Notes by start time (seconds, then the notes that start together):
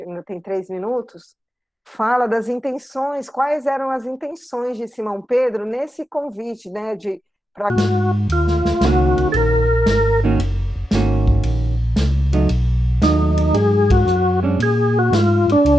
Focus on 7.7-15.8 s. Already playing: F#4
7.76 G#2, snare, hi-hat pedal, ride
8.29 D#2 F4, ride
8.47 snare
8.65 D#2, snare
8.81 C#2 D#3 A#3 C#4 F#4, snare, hi-hat pedal, ride
8.85 F#4
9.17 C#2, ride
9.32 A#1 A4, ride
9.36 A#4
9.86 G#1, snare, hi-hat pedal, ride
10.24 D#3 A#3 C#4 F#4
10.39 F#1, ride
10.76 F#1
10.91 G#1 D#3 A#3 C#4, snare, hi-hat pedal, ride
10.95 F#4
11.28 kick
11.43 A#1, ride
11.96 C#2, snare, hi-hat pedal, ride
12.33 F#3 A3 D#4, ride
12.49 B1, ride
13.02 D#2 F#3 A3 D#4, snare, hi-hat pedal, ride
13.37 ride
13.54 G#2 G#4, ride
13.90 F#4, kick, ride
14.06 F#2, hi-hat pedal
14.43 G#3 C#4 D4
14.59 A#2 G#4, ride
14.99 F#4
15.12 G#2 F4, snare, hi-hat pedal, ride
15.48 G#2, ride
15.52 D4
15.65 C#2, ride